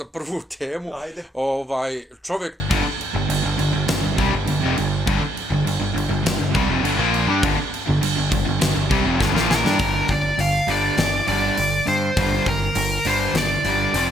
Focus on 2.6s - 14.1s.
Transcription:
2.70 G1 G2 D3, kick, crash
2.84 muted overdriven electric guitar stroke
3.01 crash
3.15 G1 G2 D3
3.29 G1 G2 D3, crash
3.43 G1 G2 D3
3.58 G1 G2 D3, crash
3.73 G1 G2 D3
3.88 G1 G2 D3, snare, crash
4.03 G1 G2 D3
4.17 C2 C3 G3, kick, crash
4.33 G1 G2 D3
4.47 G1 G2 D3, crash
4.62 F1 F2 C3
4.77 G1 G2 D3, crash
5.07 G1 G2 D3, kick, crash
5.22 muted overdriven electric guitar stroke, muted picked electric bass stroke
5.37 crash
5.50 G1 G2 D3
5.65 G1 G2 D3, crash
5.80 G1 G2 D3
5.94 G1 G2 D3, crash
6.08 G1 G2 D3
6.23 G1 G2 D3, snare, crash
6.38 G1 G2 D3
6.43 G2
6.54 C2 C3 G3, kick, crash
6.69 F1 F2 C3
6.82 G1 G2 D3, crash
6.97 A#1 A#2 F3 A#3
7.14 crash
7.26 G2 G3 D4
7.42 G1 G2 D3, kick, crash
7.57 muted overdriven electric guitar stroke, muted picked electric bass stroke
7.74 crash
7.86 G1 G2 D3
8.01 G1 G2 D3, crash
8.16 G1 G2 D3
8.30 G1 G2 D3, kick, crash
8.45 G1 G2 D3
8.60 G1 G2 D3, snare, crash
8.75 G1 G2 D3
8.90 C2 C3 G3, kick, crash
9.04 F1 F2 C3
9.19 G1 G2 D3, kick, snare
9.34 A#1 A#2 F3 A#3, snare
9.51 A#4, snare
9.63 G2 G3 D4, snare
9.78 G1 G2 D3 G3, kick, open hi-hat
10.07 G1 G2 D3 D5, kick, open hi-hat
10.37 G1 G2 D3 F5, open hi-hat
10.67 G1 G2 D3 G3 D5, open hi-hat
10.98 G1 G2 D3, snare, open hi-hat
11.27 G1 G2 D3 G3 D5, open hi-hat
11.57 G1 G2 D3, open hi-hat
11.87 G2 D3 C5, open hi-hat
12.17 G1 G2 D3 G3, kick, open hi-hat
12.46 G1 G2 D3 A#4, kick, open hi-hat
12.75 G1 G2 D3, open hi-hat
13.05 G1 G2 D3 G3 C5, open hi-hat
13.34 G1 G2 D3, snare, open hi-hat
13.38 D5
13.64 G1 G2 D3 G3, open hi-hat
13.94 F1 F2 C3 F3, open hi-hat

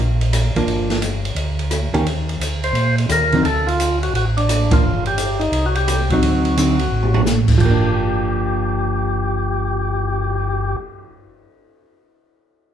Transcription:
Already playing: A#1
0.21 ride
0.33 cross-stick, hi-hat pedal, ride
0.55 A#1 F3 A#3 D4, ride
0.66 G1, ride
0.90 snare, ride
1.02 hi-hat pedal, ride
1.25 ride
1.35 D2, ride
1.59 ride
1.71 cross-stick, hi-hat pedal, ride
1.93 D2 D#3 A#3 C#4 G4, ride
2.04 D#2, ride
2.29 ride
2.40 D2, hi-hat pedal, ride
2.64 C5, ride
2.73 A#2, ride
2.98 ride
3.09 D#2 A#4, cross-stick, hi-hat pedal, ride
3.32 D3 F#3 C4 D#4, ride
3.44 D2 A4, ride
3.67 F4, ride
3.80 hi-hat pedal, ride
4.03 F#4, ride
4.13 A1 F#4, ride
4.37 D4, ride
4.49 cross-stick, hi-hat pedal, ride
4.71 F3 A#3 D4 F4, kick, ride
4.82 G1
5.05 G4, ride
5.18 hi-hat pedal, ride
5.39 D#4, ride
5.52 C2, ride
5.66 F#4
5.75 G4, ride
5.88 cross-stick, hi-hat pedal, ride
6.10 F#3 C4 D#4 F#4, kick, ride
6.22 D2, ride
6.45 ride
6.57 D3 F#3 C4 D#4, hi-hat pedal, ride
6.79 ride
6.91 A1
7.03 floor tom
7.14 floor tom
7.26 snare, hi-hat pedal
7.48 A1, kick, crash
7.58 G1 F3 G4, kick, crash
7.65 A#3
7.71 D4
7.83 cymbal swell

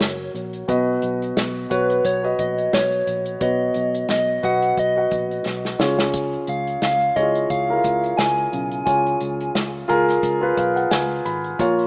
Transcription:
Already playing: F#4 A#4 C#5
0.00 F#1, snare, closed hi-hat
0.35 A#1, closed hi-hat
0.53 closed hi-hat
0.68 B1 B2 F#4 B4 D#5, kick, closed hi-hat
1.02 B1, closed hi-hat
1.22 closed hi-hat
1.37 B1, snare, closed hi-hat
1.70 B1 F#4 B4 C#5, kick, closed hi-hat
1.90 closed hi-hat
2.05 B1 C#5, kick, closed hi-hat
2.23 F#4 B4 D#5, closed hi-hat
2.39 A#1 D#5, kick, closed hi-hat
2.58 closed hi-hat
2.73 B1 C#5, snare, closed hi-hat
2.92 closed hi-hat
3.07 A#1, closed hi-hat
3.26 closed hi-hat
3.40 B1 B2 F#4 B4 C#5 D#5, kick, closed hi-hat
3.74 B1, closed hi-hat
3.95 closed hi-hat
4.09 B1 D#5, snare, closed hi-hat
4.43 B1 F#4 B4 D#5 F#5, kick, closed hi-hat
4.62 closed hi-hat
4.77 B1 D#5, kick, closed hi-hat
4.96 F#4 B4 F#5
5.11 A#1, kick, closed hi-hat
5.31 closed hi-hat
5.46 B1, snare
5.65 snare
5.79 C#2 C#3 F4 G#4 C#5, snare
5.99 snare
6.14 kick, closed hi-hat
6.33 closed hi-hat
6.47 C#2 F5, closed hi-hat
6.67 closed hi-hat
6.82 C#2 F5, snare, closed hi-hat
7.01 closed hi-hat
7.16 C#2 E4 G#4 C#5 D#5, kick, closed hi-hat
7.22 F4
7.35 closed hi-hat
7.50 C#2 F5, kick, closed hi-hat
7.69 E4 G#4 A#4
7.75 F4
7.84 C#2, kick, closed hi-hat
8.04 closed hi-hat
8.17 C#2 G#5, snare, closed hi-hat
8.38 closed hi-hat
8.52 B1 C#3, closed hi-hat
8.72 closed hi-hat
8.86 C#2 F4 G#4 C#5 G#5, kick, closed hi-hat
9.06 closed hi-hat
9.21 C#2, closed hi-hat
9.41 closed hi-hat
9.55 C#2, snare, closed hi-hat
9.88 C#2 F4 G#4 A#4, kick, closed hi-hat
10.09 snare, closed hi-hat
10.23 C#2, kick, closed hi-hat
10.41 F4 G#4 B4
10.57 B1 F5, kick, closed hi-hat
10.76 F#5, closed hi-hat
10.91 C#2 G#5, snare, closed hi-hat
11.25 G#1 B5, closed hi-hat
11.44 closed hi-hat
11.59 A#1 A#2 F4 A#4 C#5, kick, closed hi-hat
11.79 closed hi-hat

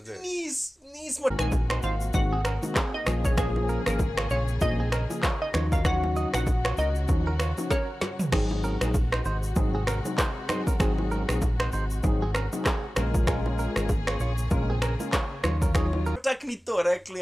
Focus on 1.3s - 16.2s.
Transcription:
Already playing: C3 A#3 F#4
1.39 A#1 D#3 G#3 C4 F#4 G#5, finger snap, cross-stick, shaker
1.52 kick, high bongo, shaker
1.70 D#4 C5, finger snap, cross-stick
1.83 G#1 D#4 C5 F5, shaker
2.00 shaker
2.13 G#1 D#3 G#3 C4 F#4 F#5, kick, low conga, shaker
2.33 C4 G#4
2.45 C#4 A#4, finger snap, cross-stick, shaker
2.62 D#3 G#3 C4 F#4, low bongo, shaker
2.76 C4 G#4, finger snap, kick, cross-stick, clap, high bongo, shaker
2.94 D#5
3.06 A#1 C#3 F3 A#3 C#4 G#4, finger snap, cross-stick, low conga, shaker
3.25 C#5, kick, shaker
3.37 F3 A#3 C#4 G#4, finger snap, kick, cross-stick, low conga, shaker
3.56 low bongo
3.69 C#4 A#4, shaker
3.86 G#1 F3 A#3 C#4 G#4 A#4, finger snap, cross-stick, shaker
3.99 kick, high bongo, shaker
4.17 F4 C#5, finger snap, cross-stick
4.30 A#1 F4 C#5, shaker
4.48 shaker
4.61 A#1 F3 A#3 C#4 G#4 D#5, kick, low conga, shaker
4.80 C4 G#4
4.92 C#4 A#4, finger snap, cross-stick, shaker
5.10 F3 A#3 C#4 G#4, low bongo, shaker
5.23 F4 C#5, finger snap, kick, cross-stick, clap, high bongo, shaker
5.42 D#5
5.54 D#2 C#3 F3 F#3 C#4 D#4 F4 F#4 C#5, finger snap, cross-stick, low conga, shaker
5.72 C#4 A#4 F5, kick, shaker
5.85 F#3 C#4 D#4 F4 F#4 C#5 F#5, finger snap, kick, cross-stick, low conga, shaker
6.03 low bongo
6.16 F#4 D#5, shaker
6.33 A#1 F3 C#4 D#4 F#4 F#5, finger snap, cross-stick, low bongo, shaker
6.47 kick, high bongo, shaker
6.65 F4 C#5, finger snap, cross-stick
6.77 C#2 C#4 A#4 D#5, low bongo, shaker
6.95 shaker
7.08 D#2 F3 C#4 D#4 F#4, kick, low conga, shaker
7.27 C#4 A#4
7.39 F4 C#5, finger snap, cross-stick, shaker
7.57 F3 C#4 D#4 F#4, low bongo, shaker
7.71 C#4 A#4 C#5, kick, snare, high bongo, shaker
8.01 snare, low conga, shaker
8.19 floor tom, shaker
8.32 G#1 C3 F#3 G#3 C4 D#4 F#4 G#4, finger snap, kick, cross-stick, crash, low conga
8.51 low bongo
8.64 C#4 A#4, shaker
8.81 A#1 F#3 C4 D#4 G#4, finger snap, cross-stick, shaker
8.94 kick, high bongo, shaker
9.12 D#4 C5, finger snap, cross-stick
9.25 G#1 D#4 C5, shaker
9.43 shaker
9.56 G#1 F#3 C4 D#4 G#4, kick, low conga, shaker
9.75 C4 G#4
9.87 C#4 A#4, finger snap, cross-stick, shaker
10.05 F#3 C4 D#4 G#4, low bongo, shaker
10.18 D#4 C5, finger snap, kick, cross-stick, clap, high bongo, shaker
10.49 F#3 C4 D#4 G#4 C5, finger snap, cross-stick, low conga, shaker
10.67 C#4 A#4, kick, shaker
10.79 G#1 F#3 C4 D#4 G#4, finger snap, kick, cross-stick, low conga, shaker
10.98 low bongo
11.11 C#4 A#4, shaker
11.28 A#1 F#3 C4 D#4 G#4, finger snap, cross-stick, shaker
11.42 kick, high bongo, shaker
11.60 D#4 C5, finger snap, cross-stick
11.72 G#1 D#4 C5, shaker
11.90 shaker
12.03 G#1 F#3 C4 D#4 G#4, kick, low conga, shaker
12.22 C4 G#4
12.34 C#4 A#4, finger snap, cross-stick, shaker
12.52 F#3 C4 D#4 G#4, low bongo, shaker
12.65 C4 G#4, finger snap, kick, cross-stick, clap, high bongo, shaker
12.96 A#1 C#3 G#3 A#3 C#4 F4 G#4 A#4, finger snap, cross-stick, low conga, shaker
13.14 kick, shaker
13.27 G#3 C#4 F4 G#4 A#4, finger snap, kick, cross-stick, low conga, shaker
13.46 low bongo
13.59 C#4 A#4, shaker
13.76 G#1 G#3 C#4 F4 A#4, finger snap, cross-stick, shaker
13.89 kick, high bongo, shaker
14.07 F4 C#5, finger snap, cross-stick
14.20 A#1 F4 C#5, shaker
14.38 shaker
14.50 A#1 G#3 C#4 F4 A#4, kick, low conga, shaker
14.70 C4 G#4
14.82 C#4 A#4, finger snap, cross-stick, shaker
14.99 G#3 C#4 F4 A#4, low bongo, shaker
15.13 F4 C#5, finger snap, kick, cross-stick, clap, high bongo, shaker
15.43 D#2 F#3 D#4 F4 C#5, finger snap, cross-stick, low conga, shaker
15.62 C#4 A#4, kick, shaker
15.74 F#3 C#4 D#4 F4 G#4 C#5, finger snap, kick, cross-stick, low conga, shaker
15.93 low bongo
16.06 C#4 A#4, shaker

